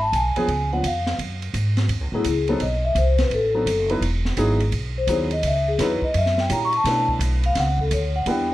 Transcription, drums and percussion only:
0.13 hi-hat pedal, ride
0.36 ride
0.48 ride
0.84 hi-hat pedal, ride
1.07 snare
1.19 ride
1.42 ride
1.54 hi-hat pedal, ride
1.77 snare, ride
1.89 ride
2.24 hi-hat pedal, ride
2.48 ride
2.60 ride
2.96 hi-hat pedal, ride
3.18 snare, ride
3.31 ride
3.67 hi-hat pedal, ride
3.89 ride
4.02 ride
4.25 snare
4.37 hi-hat pedal, ride
4.60 ride
4.72 ride
5.08 hi-hat pedal, ride
5.31 ride
5.43 ride
5.79 snare, hi-hat pedal, ride
6.02 kick
6.14 ride
6.26 snare
6.38 snare
6.50 hi-hat pedal, ride
6.73 ride
6.85 snare, ride
7.09 kick
7.21 hi-hat pedal, ride
7.44 ride
7.55 snare, ride
7.79 kick
7.91 hi-hat pedal, ride
8.26 ride

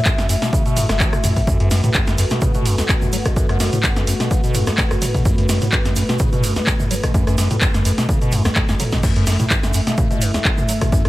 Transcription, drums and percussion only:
0.05 kick, clap, shaker
0.18 snare, closed hi-hat, shaker
0.29 open hi-hat, ride, shaker
0.42 snare, closed hi-hat, shaker
0.53 kick, shaker
0.66 closed hi-hat, shaker
0.77 mid tom, open hi-hat, ride, shaker
0.89 cross-stick, snare, closed hi-hat, shaker
1.00 kick, clap, shaker
1.13 cross-stick, closed hi-hat, shaker
1.24 mid tom, open hi-hat, ride, shaker
1.36 kick, open hi-hat, shaker
1.47 kick, shaker
1.60 closed hi-hat
1.71 snare, open hi-hat, ride, shaker
1.84 closed hi-hat, mid tom, shaker
1.94 kick, clap, shaker
2.07 snare, closed hi-hat, shaker
2.18 open hi-hat, ride, shaker
2.30 snare, closed hi-hat, shaker
2.41 kick, mid tom, shaker
2.54 closed hi-hat, mid tom, shaker
2.66 open hi-hat, ride, shaker
2.78 snare, closed hi-hat, shaker
2.89 kick, clap, shaker
3.02 mid tom, shaker
3.13 open hi-hat, ride, shaker
3.25 kick, cross-stick, closed hi-hat, shaker
3.36 kick, shaker
3.49 cross-stick, closed hi-hat
3.60 snare, open hi-hat, ride, shaker
3.73 closed hi-hat, mid tom, shaker
3.83 kick, clap, shaker
3.96 snare, closed hi-hat, shaker
4.07 open hi-hat, ride, shaker
4.20 snare, closed hi-hat, shaker
4.31 kick, shaker
4.44 closed hi-hat, shaker
4.54 mid tom, open hi-hat, ride, shaker
4.67 cross-stick, snare, closed hi-hat, shaker
4.78 kick, clap, shaker
4.91 cross-stick, closed hi-hat, shaker
5.02 mid tom, open hi-hat, ride, shaker
5.15 kick, open hi-hat, shaker
5.25 kick, shaker
5.38 closed hi-hat
5.49 snare, open hi-hat, ride, shaker
5.61 closed hi-hat, mid tom, shaker
5.72 kick, clap, shaker
5.85 snare, closed hi-hat, shaker
5.96 open hi-hat, ride, shaker
6.09 snare, closed hi-hat, shaker
6.19 kick, mid tom, shaker
6.32 closed hi-hat, mid tom, shaker
6.44 open hi-hat, ride, shaker
6.56 snare, closed hi-hat, shaker
6.67 kick, clap, shaker
6.80 mid tom, shaker
6.91 open hi-hat, ride, shaker
7.03 kick, cross-stick, closed hi-hat, shaker
7.14 kick, shaker
7.27 cross-stick, closed hi-hat, shaker
7.38 snare, open hi-hat, ride, shaker
7.51 closed hi-hat, mid tom, shaker
7.61 kick, clap, shaker
7.74 snare, closed hi-hat, shaker
7.85 open hi-hat, ride, shaker
7.98 snare, closed hi-hat, shaker
8.09 kick, shaker
8.22 closed hi-hat, shaker
8.32 mid tom, open hi-hat, ride, shaker
8.45 cross-stick, snare, closed hi-hat, shaker
8.56 kick, snare, clap, shaker
8.69 snare, closed hi-hat, shaker
8.80 mid tom, open hi-hat, ride, shaker
8.92 kick, snare, open hi-hat, shaker
9.03 kick, crash, shaker
9.16 closed hi-hat
9.27 snare, open hi-hat, ride, shaker
9.39 closed hi-hat, mid tom, shaker
9.50 kick, clap, shaker
9.63 snare, closed hi-hat, shaker
9.73 open hi-hat, ride, shaker
9.87 snare, closed hi-hat, shaker
9.98 kick, mid tom, shaker
10.11 closed hi-hat, mid tom, shaker
10.21 open hi-hat, ride, shaker
10.34 snare, closed hi-hat, shaker
10.45 kick, clap, shaker
10.58 mid tom, shaker
10.69 open hi-hat, ride, shaker
10.81 kick, cross-stick, closed hi-hat, shaker
10.92 kick, shaker
11.05 cross-stick, closed hi-hat

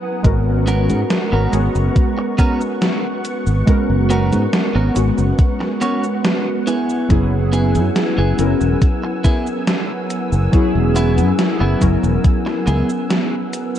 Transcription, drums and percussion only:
0.24 kick, closed hi-hat, cabasa
0.68 closed hi-hat, cabasa
0.90 closed hi-hat, cabasa
1.10 snare, closed hi-hat, cabasa
1.53 closed hi-hat, cabasa
1.75 cabasa
1.96 kick, closed hi-hat, cabasa
2.39 kick, closed hi-hat, cabasa
2.61 cabasa
2.82 snare, closed hi-hat, cabasa
3.25 closed hi-hat, cabasa
3.47 cabasa
3.67 kick, closed hi-hat, cabasa
4.10 closed hi-hat, cabasa
4.33 closed hi-hat, cabasa
4.53 snare, closed hi-hat, cabasa
4.96 closed hi-hat, cabasa
5.18 cabasa
5.39 kick, closed hi-hat, cabasa
5.61 snare
5.82 closed hi-hat, cabasa
6.04 cabasa
6.25 snare, closed hi-hat, cabasa
6.67 closed hi-hat, cabasa
6.90 cabasa
7.10 kick, closed hi-hat, cabasa
7.53 closed hi-hat, cabasa
7.75 closed hi-hat, cabasa
7.96 snare, closed hi-hat, cabasa
8.39 closed hi-hat, cabasa
8.61 cabasa
8.82 kick, closed hi-hat, cabasa
9.25 kick, closed hi-hat, cabasa
9.47 cabasa
9.67 snare, closed hi-hat, cabasa
10.10 closed hi-hat, cabasa
10.33 cabasa
10.53 kick, closed hi-hat, cabasa
10.96 closed hi-hat, cabasa
11.18 closed hi-hat, cabasa
11.39 snare, closed hi-hat, cabasa
11.82 kick, closed hi-hat, cabasa
12.04 cabasa
12.24 kick, closed hi-hat, cabasa
12.47 snare
12.67 closed hi-hat, cabasa
12.90 cabasa
13.10 snare, closed hi-hat, cabasa
13.53 closed hi-hat, cabasa

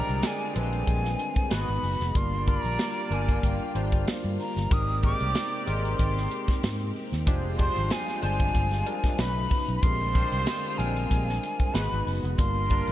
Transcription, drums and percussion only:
0.09 closed hi-hat
0.23 snare, closed hi-hat
0.40 closed hi-hat
0.56 closed hi-hat
0.73 closed hi-hat
0.87 kick, closed hi-hat
1.05 snare
1.19 closed hi-hat
1.36 kick, closed hi-hat
1.51 snare, closed hi-hat
1.68 closed hi-hat
1.83 open hi-hat
2.01 snare, closed hi-hat
2.15 kick, closed hi-hat
2.47 kick, closed hi-hat
2.65 closed hi-hat
2.79 snare, closed hi-hat
3.12 closed hi-hat
3.29 kick, closed hi-hat
3.43 kick, closed hi-hat
3.75 closed hi-hat
3.92 kick, closed hi-hat
4.08 snare, closed hi-hat
4.40 open hi-hat
4.57 snare, closed hi-hat
4.71 kick, closed hi-hat
5.03 kick, closed hi-hat
5.21 closed hi-hat
5.35 snare, closed hi-hat
5.53 closed hi-hat
5.68 closed hi-hat
5.85 closed hi-hat
5.99 kick, closed hi-hat
6.17 snare
6.32 closed hi-hat
6.48 kick, snare, closed hi-hat
6.63 snare, closed hi-hat
6.96 open hi-hat
7.13 snare, closed hi-hat
7.27 kick, closed hi-hat
7.59 kick, closed hi-hat
7.76 closed hi-hat
7.90 snare, closed hi-hat
8.08 snare, closed hi-hat
8.23 closed hi-hat
8.40 kick, closed hi-hat
8.55 kick, closed hi-hat
8.71 snare, closed hi-hat
8.86 closed hi-hat
9.04 kick, snare, closed hi-hat
9.18 snare, closed hi-hat
9.51 kick, open hi-hat
9.69 closed hi-hat
9.83 kick, closed hi-hat
10.01 closed hi-hat
10.15 kick, closed hi-hat
10.32 closed hi-hat
10.46 snare, closed hi-hat
10.65 closed hi-hat
10.80 closed hi-hat
10.97 closed hi-hat
11.11 kick, closed hi-hat
11.29 snare
11.43 closed hi-hat
11.60 kick, closed hi-hat
11.75 snare, closed hi-hat
11.93 closed hi-hat
12.07 open hi-hat
12.25 closed hi-hat
12.38 kick, closed hi-hat
12.70 kick, closed hi-hat
12.87 closed hi-hat

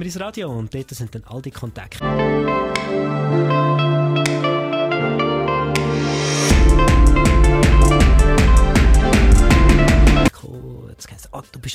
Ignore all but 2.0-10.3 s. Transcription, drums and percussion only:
2.76 finger snap
4.26 finger snap
5.75 finger snap
6.50 kick, snare, closed hi-hat
6.69 closed hi-hat
6.88 kick, snare, closed hi-hat
7.07 closed hi-hat
7.25 kick, snare, closed hi-hat
7.44 closed hi-hat
7.63 kick, snare, closed hi-hat
7.82 closed hi-hat
7.85 closed hi-hat
7.88 closed hi-hat
8.00 kick, snare, closed hi-hat
8.19 closed hi-hat
8.38 kick, snare, closed hi-hat
8.57 closed hi-hat
8.75 kick, snare, closed hi-hat
8.94 closed hi-hat
9.13 kick, snare, closed hi-hat
9.32 closed hi-hat
9.35 closed hi-hat
9.38 closed hi-hat
9.50 kick, snare, closed hi-hat
9.69 snare, closed hi-hat
9.88 kick, snare, closed hi-hat
10.07 snare, closed hi-hat

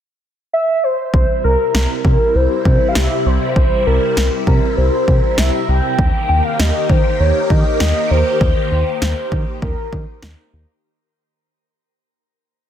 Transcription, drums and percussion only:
1.14 kick
1.75 snare
2.05 kick
2.65 kick
2.95 snare
3.56 kick
4.17 snare
4.47 kick
5.08 kick
5.38 snare
5.99 kick
6.60 snare
6.90 kick
7.50 kick
7.80 snare
8.41 kick
9.02 snare
9.32 kick
9.62 kick
9.93 kick
10.22 snare

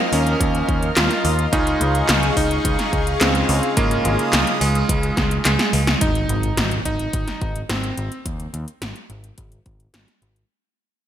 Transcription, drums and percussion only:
0.13 open hi-hat
0.27 closed hi-hat
0.40 kick, closed hi-hat
0.55 closed hi-hat
0.69 kick, closed hi-hat
0.83 closed hi-hat
0.97 snare, clap, closed hi-hat
1.11 snare, closed hi-hat
1.25 open hi-hat
1.39 closed hi-hat
1.53 kick, closed hi-hat
1.67 closed hi-hat
1.81 closed hi-hat
1.95 closed hi-hat
2.09 snare, clap, closed hi-hat
2.23 closed hi-hat
2.37 kick, open hi-hat
2.51 closed hi-hat
2.65 kick, closed hi-hat
2.79 snare, closed hi-hat
2.93 kick, closed hi-hat
3.07 closed hi-hat
3.21 snare, clap, closed hi-hat
3.35 closed hi-hat
3.49 open hi-hat
3.63 closed hi-hat
3.77 kick, closed hi-hat
3.91 closed hi-hat
4.05 closed hi-hat
4.19 closed hi-hat
4.33 snare, clap, closed hi-hat
4.47 closed hi-hat
4.61 open hi-hat
4.75 closed hi-hat
4.89 kick, closed hi-hat
5.03 closed hi-hat
5.17 kick, snare, closed hi-hat
5.31 closed hi-hat
5.45 snare, clap, closed hi-hat
5.59 snare, closed hi-hat
5.73 open hi-hat
5.87 snare, closed hi-hat
6.01 kick, closed hi-hat
6.15 closed hi-hat
6.29 closed hi-hat
6.43 closed hi-hat
6.57 snare, closed hi-hat
6.71 closed hi-hat
6.85 kick, closed hi-hat
6.99 closed hi-hat
7.13 kick, closed hi-hat
7.28 snare, closed hi-hat
7.41 kick, closed hi-hat
7.56 closed hi-hat
7.69 snare, closed hi-hat
7.84 closed hi-hat
7.98 closed hi-hat
8.12 closed hi-hat
8.26 kick, closed hi-hat
8.40 closed hi-hat
8.54 closed hi-hat
8.68 closed hi-hat
8.82 snare, closed hi-hat
8.96 closed hi-hat
9.10 closed hi-hat
9.24 closed hi-hat
9.38 kick, closed hi-hat
9.52 closed hi-hat
9.66 kick, closed hi-hat
9.80 closed hi-hat
9.94 snare, closed hi-hat
10.08 snare, closed hi-hat
10.22 closed hi-hat
10.36 closed hi-hat

